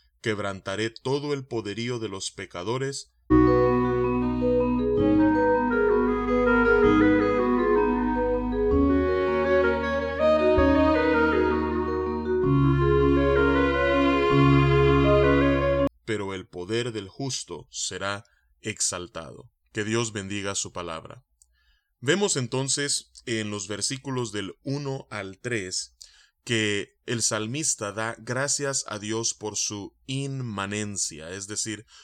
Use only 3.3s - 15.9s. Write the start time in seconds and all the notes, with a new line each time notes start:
Already playing: B1 B3 F#4
3.47 B4
3.66 B3
3.85 F#4
4.04 B3
4.22 D#4
4.41 B4
4.61 B3
4.79 G#4
4.97 G#1 C#4 D#4
5.16 D#4
5.34 B3 B4
5.54 B3
5.70 G#4 A#4
5.89 B3 F#4
6.07 G#4
6.27 G#4 B4
6.46 B3 A#4
6.64 G#4 A#4
6.82 G#1 D#4 G#4
7.01 B4
7.20 G#4 B4
7.39 B3 F#4
7.57 F4 G#4
7.76 B3 D#4
7.95 D#4
8.16 B4
8.34 B3
8.52 G#4
8.71 D#2 C#4
8.89 F#4
9.08 A#4
9.28 A#3
9.45 F#4 C#5
9.63 A#3 A#4
9.83 C#5
10.01 A#4 C#5
10.19 A#3 D#4 D#5
10.38 F#4 D#5
10.57 D#2 C#4 C#5
10.76 D#5
10.95 A#4 B4
11.14 A#3 A#4
11.32 F#4 G#4
11.50 A#3 F#4
11.70 F#4
11.88 A#4
12.06 A#3
12.25 F#4
12.44 C#2 C#4 F4
12.63 F4
12.81 G#4
13.00 C#4
13.17 G#4 C#5
13.35 C#4 A#4
13.55 B4
13.73 B4 C#5
13.93 C#4
14.12 G#4
14.30 C#2 C#4
14.51 G#4
14.68 G#4
14.87 C#4
15.05 G#4 D#5
15.23 C#4 B4
15.41 C#5
15.61 C#5
15.79 C#4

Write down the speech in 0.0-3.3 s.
quebrantaré todo el poderío de los pecadores,